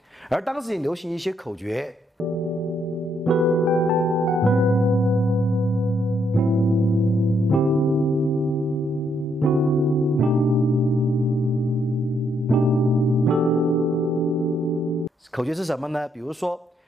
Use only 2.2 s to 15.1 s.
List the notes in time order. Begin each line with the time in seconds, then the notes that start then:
Already playing: E3 B3 F#4 G4 A4 D5
3.26 E3 B3 F#4 G4 A4
3.31 B4
3.67 G5
3.89 A5
4.28 F#5
4.42 A2 F#3 B3
4.46 B4
4.51 C4
6.34 A2 F#3 C4
6.39 E4
7.50 D3 C4 E4
7.54 G4
9.42 D3 C4 E4
9.46 F#4
10.19 B2 A3 D4 D#4
10.23 G4
12.49 B2 A3 D4 D#4
12.54 G4
13.26 E3 B3 D4 F#4 G4
13.31 A4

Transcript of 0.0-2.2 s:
而当时也流行一些口诀，